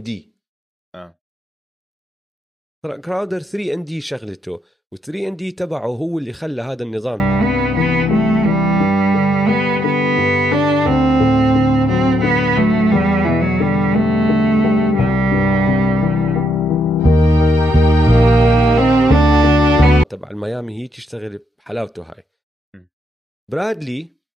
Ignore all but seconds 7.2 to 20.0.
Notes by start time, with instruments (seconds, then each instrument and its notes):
Already playing: upright piano C2 G2, cello G3
7.42 upright piano C3, cello B3
7.75 upright piano E3, cello B3
8.10 upright piano G3, cello A3
8.45 upright piano E3, cello G3
8.80 upright piano G2
9.14 upright piano D3
9.48 upright piano G3, cello B3
9.83 upright piano D3, cello B3
10.17 upright piano G2
10.52 upright piano D3, cello D4
10.81 cello D4
10.86 upright piano D2, cello C4
11.20 upright piano A2
11.55 upright piano D3
11.88 upright piano F#3, cello C4
12.18 cello B3 C4
12.23 upright piano D3
12.57 upright piano F#3, cello A3
12.91 upright piano E2, cello G3
13.24 upright piano B2, cello E3
13.41 cello F#3
13.60 upright piano D3, cello G3
13.94 upright piano G3, cello A3
14.29 upright piano D3
14.64 upright piano G3
14.98 upright piano C2, cello G3
15.32 upright piano G2
15.67 upright piano C3
16.02 upright piano E3
16.36 upright piano G3
16.70 upright piano E3
17.04 fingered electric bass D#2, upright piano D#3, string section D#4 G4 A#4 G5
17.40 upright piano D#3
17.74 fingered electric bass D#2, upright piano D#3
18.07 fingered electric bass A#1, upright piano D#3, cello A#3
18.42 upright piano D#3
18.76 upright piano D#3, cello C4
19.10 fingered electric bass D2, upright piano D3, cello D4, string section D4 F#4 A4 F#5
19.44 upright piano D3
19.79 fingered electric bass D2, upright piano D3, cello B3